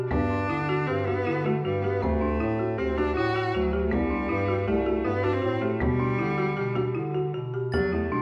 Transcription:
0.09 G2 B3 D4, frame drum
0.30 D4
0.49 D3 E4, frame drum
0.69 F#4
0.86 G2 C4 G4
1.06 B3 F#4, frame drum
1.27 D3 E4
1.44 A3 F#4, frame drum
1.64 G2 G3 F#4, frame drum
1.82 B3 G4
2.01 D2 A3 C4, frame drum
2.21 D4
2.40 A2 E4, frame drum
2.59 F#4, frame drum
2.77 D2 C4 G4
2.97 D4 F#4, frame drum
3.16 A2 E4 F#4
3.36 F#4, frame drum
3.54 D2 F#3 F#4
3.73 G4
3.87 A3
3.91 C2 G3 B3, frame drum
4.10 D4
4.29 G2 E4, frame drum
4.48 F#4, frame drum
4.67 C2 A3 G4
4.86 F#4, frame drum
5.05 G2 B3 E4
5.23 D4 F#4, frame drum
5.33 C4
5.42 A2 F#4, frame drum
5.61 A3 G4
5.80 B2 G3 B3, frame drum
6.00 D4, frame drum
6.19 D3 E4, frame drum
6.38 F#4
6.57 B2 G4
6.75 F#4, frame drum
6.95 D3 E4
7.15 F#4, frame drum
7.34 B2 F#4
7.54 G4
7.72 E2 F#3 G4 A6, frame drum
7.93 A3 E4
8.12 B2 G3 D4, frame drum

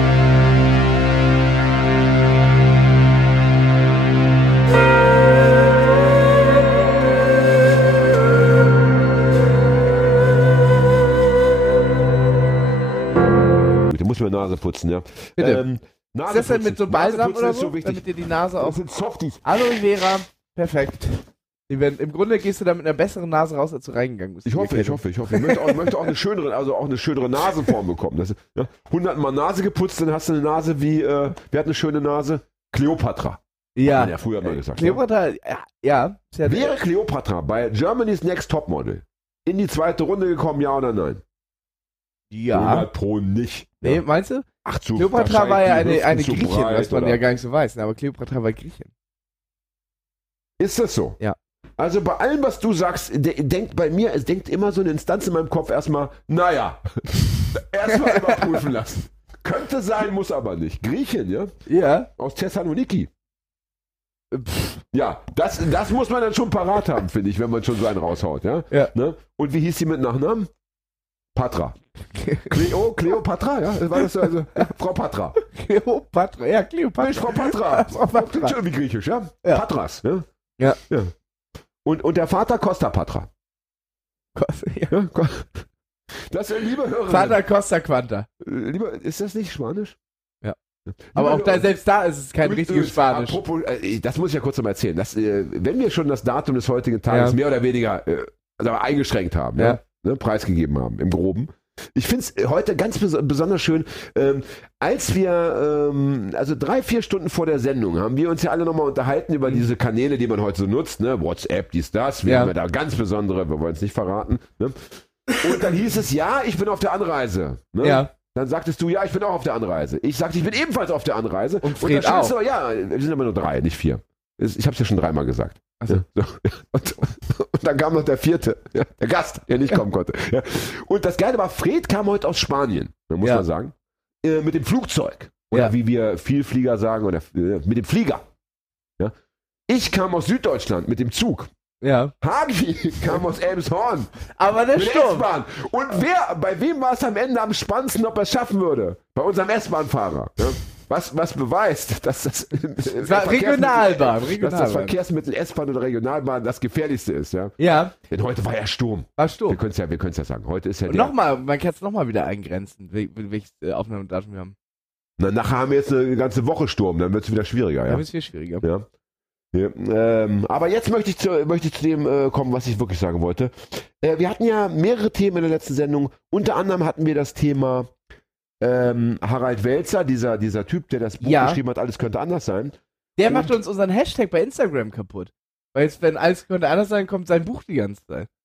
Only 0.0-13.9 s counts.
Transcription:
Already playing: C2 C3 F3 F5
4.68 C5
4.74 A#4
5.83 C5
5.94 C#5
7.01 C5
8.14 A#4
9.33 B4
13.16 F3

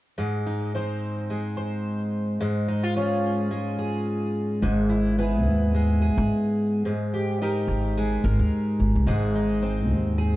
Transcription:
0.18 G#2
0.46 D#4
0.75 C4 D#4 C5
1.30 G#3
1.57 C5
2.41 G#2
2.68 D#4
2.83 F4
2.96 C#4 F4 G#4
3.51 G#3
3.79 G#4
4.62 G#1 G#2
4.90 E4
5.18 B3 E4 G#4
5.46 D#2
5.75 G#3
6.02 G#4
6.18 G#1
6.85 G#2
7.14 G4
7.42 D#4 G4 A#4
7.68 G#1
7.97 G#3
8.24 G#1 A#4
8.39 D#2
8.80 G#1
8.95 C2
9.07 G#1 G#2 G#4
9.35 D#4
9.62 C4
9.91 D#2
10.18 G#4

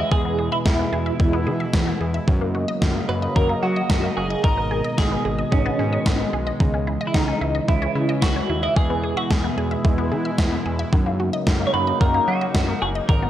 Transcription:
Already playing: E3 G#3
0.00 E4
0.11 E2 B2 E3 E4 G#4, kick
0.25 B3
0.39 G#4
0.52 E4 E5
0.66 E2 E3 E4, kick, snare
0.79 B3
0.93 E2 G#4
1.06 E5
1.20 E2 E3, kick
1.33 B3
1.47 E3 G#4
1.60 E5
1.73 E2 E3, kick, snare
1.87 B3
2.01 E2 G#4
2.14 E5
2.28 F#2 C#3 D#3 F#3 A#3 D#5, kick
2.41 A#3
2.55 F#4
2.68 D#5
2.82 F#2 D#3, kick, snare
2.95 A#3
3.09 F#2 F#4 B4
3.22 D#5
3.36 F#2 D#3 A#4, kick
3.49 A#3
3.63 F#3 F#4
3.76 D#5
3.90 F#2 D#3, kick, snare
4.03 A#3
4.17 F#1 F#4 G#4
4.30 D#5
4.44 G#1 B2 D#3 G#3 A#4, kick
4.57 B3
4.71 G#4
4.84 D#5
4.98 G#1 D#3 G#4, kick, snare
5.11 B3
5.25 G#1 G#4
5.38 D#5
5.52 G#1 D#3 C#4, kick
5.66 B3
5.79 G#2 G#4
5.93 D#5
6.06 G#1 D#3, kick, snare
6.20 B3
6.33 B1 G#4
6.47 D#5
6.60 C#2 C#3 D#3 E3, kick
6.74 C#4
6.87 E4
7.01 D#5
7.07 E4
7.14 C#2 D#3 D#4, kick, snare
7.28 C#4
7.41 C#2 E4
7.55 D#5
7.68 C#2 D#3 E4, kick
7.82 C#4
7.95 C#3 E4
8.09 D#5
8.22 C#2 D#3 F#4, kick, snare
8.36 C#4
8.49 D#2 E4
8.63 E4 D#5
8.76 E2 B2 E3 G#3 E4 G#4, kick
8.90 B3
9.04 G#4
9.17 F#4 E5
9.31 E2 E3 G#4, kick, snare
9.44 B3
9.57 E2 G#4
9.71 E5
9.85 E2 E3, kick
9.98 B3
10.11 E3 G#4
10.25 E5
10.38 E2 E3, kick, snare
10.52 B3
10.66 E2 G#4
10.79 E5
10.93 F#2 C#3 D#3 F#3 A#3 D#4, kick
11.06 A#3
11.20 F#4
11.33 D#5
11.47 F#2 D#3, kick, snare
11.60 A#3
11.67 C#5
11.74 F#2 F#4 B4
11.87 D#5
12.01 F#2 D#3 A#4, kick
12.14 A#3
12.28 F#3 F#4
12.41 D#5
12.55 F#2 D#3, kick, snare
12.68 A#3
12.82 F#1 F#4 G#4
12.95 D#5
13.09 G#1 B2 D#3 G#3 D#4 A#4, kick
13.22 B3

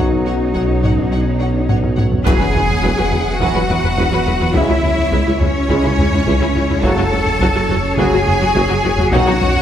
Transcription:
Already playing: B1 F#3 C#4 D#4 F#4 C#5
0.00 B2
0.12 taiko low-mid
0.26 F#3 C#5 F#5
0.54 B1 F#3 C#5 F#5, taiko
0.83 F#3 C#5 F#5, taiko low-mid
0.98 taiko
1.12 B1 F#3 C#5 F#5
1.40 F#3 C#5 F#5
1.69 B1 F#3 C#5 F#5, taiko low-mid
1.84 taiko low-mid
1.97 F#3 C#5 F#5, taiko low-mid
2.12 taiko low
2.26 E1 E2 E3 F#3 B3 F#4 G#4 B4 E5 F#5 G#5, taiko, impact
2.41 E2 F#3 B4
2.54 E1 E2 F#3 B4, taiko low
2.70 taiko low
2.83 E1 E2 F#3 B4, taiko
2.98 E2 F#3 B4
3.12 E1 E2 F#3 B4, taiko low
3.40 E1 E2 E3 F#3 B3 F#4 B4 F#5, taiko
3.55 E2 F#3 B4
3.69 E1 E2 F#3 B4, taiko low
3.83 E2 F#3 B4, taiko low
3.98 E1 E2 F#3 B4, taiko
4.12 E2 F#3 B4
4.26 E1 E2 F#3 B4, taiko low
4.40 E2 F#3 B4, taiko low
4.54 C#2 C#3 G#3 C#4 E4 C#5 E5, taiko
4.69 C#2 G#3 E4
4.83 C#2 G#3 E4, taiko low
4.98 taiko low
5.12 C#2 G#3 E4, taiko
5.26 C#2 G#3 E4
5.40 C#2 G#3 C#4 E4 C#5, taiko low
5.69 C#2 C#3 G#3 C#4 E4, taiko
5.84 C#2 G#3 E4
5.98 C#2 G#3 E4, taiko low
6.11 C#2 G#3 E4, taiko low
6.26 C#2 G#3 E4, taiko
6.40 C#2 G#3 E4
6.55 C#2 G#3 E4, taiko low
6.69 C#2 G#3 E4, taiko low
6.83 F#1 C#3 F#3 C#4 F#4 A4 A5, taiko
6.98 F#1 F#3 F#4
7.11 F#1 F#3 F#4, taiko low
7.26 taiko low
7.40 F#1 F#3 F#4, taiko
7.55 F#1 F#3 F#4
7.69 F#1 F#3 F#4, taiko low
7.97 F#1 C#3 F#3 C#4 F#4 G#4 G#5, taiko
8.12 F#1 F#3 F#4
8.26 F#1 F#3 F#4, taiko low
8.41 F#1 F#3 F#4, taiko low
8.55 F#1 F#3 F#4, taiko
8.69 F#1 F#3 F#4
8.83 F#1 F#3 F#4, taiko low
8.98 F#1 F#3 F#4, taiko low
9.11 B1 D#3 F#3 C#4 D#4 F#4 C#5 F#5, taiko
9.27 B1 F#3 D#4
9.40 B1 F#3 D#4, taiko low
9.55 taiko low

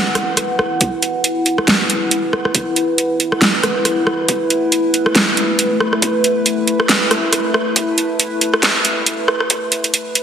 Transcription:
Already playing: E4 B4 F#5
0.15 cross-stick, closed hi-hat
0.37 cross-stick, closed hi-hat
0.59 cross-stick
0.81 kick, closed hi-hat
1.03 closed hi-hat
1.24 closed hi-hat
1.46 closed hi-hat
1.58 cross-stick
1.68 snare, closed hi-hat
1.90 closed hi-hat
2.11 closed hi-hat
2.33 cross-stick
2.45 cross-stick
2.55 kick, closed hi-hat
2.76 closed hi-hat
2.98 closed hi-hat
3.20 closed hi-hat
3.32 cross-stick
3.42 snare, closed hi-hat
3.63 cross-stick, closed hi-hat
3.85 cross-stick, closed hi-hat
4.07 cross-stick
4.28 A3, kick, closed hi-hat
4.50 closed hi-hat
4.72 closed hi-hat
4.94 closed hi-hat
5.06 cross-stick
5.15 snare, closed hi-hat
5.37 closed hi-hat
5.59 closed hi-hat
5.80 cross-stick
5.93 cross-stick
6.02 kick, closed hi-hat
6.24 closed hi-hat
6.46 closed hi-hat
6.68 closed hi-hat
6.80 cross-stick
6.89 snare, closed hi-hat
7.11 cross-stick, closed hi-hat
7.33 cross-stick, closed hi-hat
7.54 cross-stick
7.76 kick, closed hi-hat
7.98 closed hi-hat
8.20 closed hi-hat
8.41 closed hi-hat
8.54 cross-stick
8.63 snare, closed hi-hat
8.85 closed hi-hat
9.06 closed hi-hat
9.28 cross-stick
9.40 cross-stick
9.50 kick, closed hi-hat
9.72 closed hi-hat
9.84 closed hi-hat
9.94 closed hi-hat
10.15 closed hi-hat

